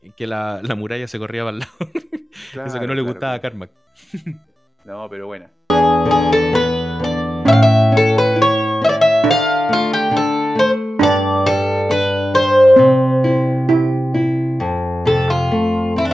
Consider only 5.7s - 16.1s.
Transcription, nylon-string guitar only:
Already playing: E2
6.06 D3
6.53 B3
6.99 D3
7.46 A2
7.92 C#4
8.36 E4
8.81 C#4
9.23 D3
9.69 A3
10.11 D3
10.55 A3
11.01 G2
11.46 G3
11.89 D4
12.34 G3
12.79 C3
13.24 E4
13.69 G4
14.14 E4
14.60 F2
15.05 C3
15.51 A3
15.96 C4

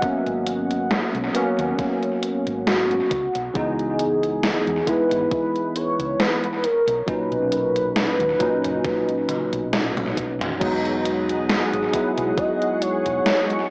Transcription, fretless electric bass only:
0.26 G#1
1.14 B1
1.59 D#2
2.47 G#1
3.11 C#2
3.35 B1
3.55 C#2
4.67 E2
5.11 G#1
6.00 C#2
6.88 B1
7.32 B1
8.20 D#2
8.64 F#1
9.53 B1
9.97 B1
10.61 E1
11.73 G#1
12.18 B1
13.06 E1

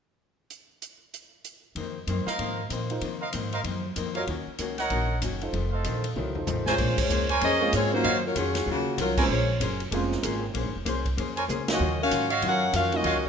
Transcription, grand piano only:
2.90 D#4 F4 A#4 C5
4.15 F4 F#4 A#4 C#5
5.41 D#4 F4 A4 C5
6.16 E4 F#4 A#4 C#5
6.35 D#4 F4 A4 C5
7.61 G#3 A#3 C4 C#4 F4
7.92 F#3 A#3 C#4 D#4 F4
9.18 G#3 A#3 C4 C#4 F4
9.92 G#3 A#3 C4 C#4 F4
11.68 F#3 A#3 C#4 D#4 F4
12.92 F#3 A#3 C#4 D#4 F4

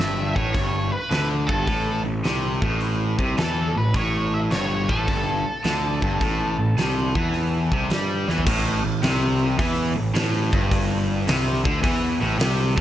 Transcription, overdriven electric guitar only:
Already playing: G2
0.36 A2
0.54 G2
1.11 D3
1.48 G2
1.66 A2
2.05 A2
2.24 C3
2.63 A2
3.19 C3
3.38 E3
3.76 A2
3.94 A2
4.50 G2
4.89 A2
5.07 G2
5.64 D3
6.02 G2
6.21 A2
6.59 A2
6.78 C3
7.16 E3
7.73 C3
7.91 G3
8.28 E3
8.47 A2
8.85 A2
9.03 C3
9.59 E3
9.96 A2
10.14 A2
10.52 G2
11.27 C3
11.65 D3
11.83 E3
12.21 A2
12.39 C3
12.77 A2

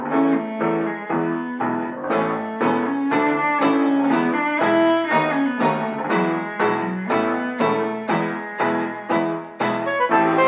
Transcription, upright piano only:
0.05 D#2
0.11 E2 E3 A3 C#4 A4
0.60 E2 E3 A3 C#4 A4
1.09 E2 E3 G#3 B3 G#4
1.60 B1 B2 E3 G#3 B3 G#4
1.92 F#1
1.97 G1
2.03 G#1
2.09 A1 A2 E3 B3 C#4 A4
2.61 E1 E2 E3 B3 C#4 A4
3.11 D2 D3 E3 A3 D4 A4
3.61 A1 A2 E3 A3 D4 A4
3.93 C#2
3.99 D2
4.04 D#2
4.10 E2 E3 G#3 B3 G#4
4.60 B1 B2 E3 G#3 B3 G#4
5.10 D#2 D#3 A3 B3 F#4
5.60 D#2 D#3 A3 B3 F#4
5.92 C#2
5.98 D2
6.04 D#2
6.09 E2 E3 G#3 B3 F#4
6.59 B1 B2 E3 G#3 B3 F#4
7.10 A1 A2 E3 A3 C#4 A4
7.60 E1 E2 E3 A3 C#4 A4
8.09 E2 E3 G#3 B3 G#4
8.59 B1 B2 E3 G#3 B3 G#4
9.09 E2 E3 G#3 B3 G#4
9.60 B1 B2 E3 G#3 B3 G#4
10.09 A1 A2 E3 A3 C4 G4

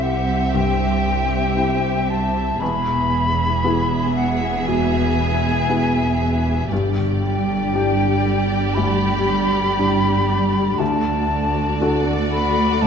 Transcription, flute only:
0.03 F#5
0.55 G5
2.10 A5
2.60 B5
4.16 F#5
4.66 G#5
7.22 G5
8.74 B5
10.78 A5
12.32 B5
12.82 A5

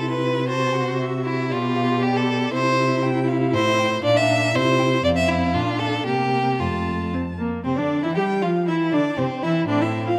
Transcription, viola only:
Already playing: E4
0.48 F#4
1.52 G4
2.53 E4
4.04 D4
4.54 E4
5.05 C4
5.56 D4
6.08 A#3
6.61 A3
7.14 C4
7.39 A#3
7.65 C4
7.78 D4
8.04 E4
8.17 G4
8.43 F4
8.69 E4
8.94 D4
9.19 C4
9.44 E4
9.69 D4
9.81 E4
10.06 F4

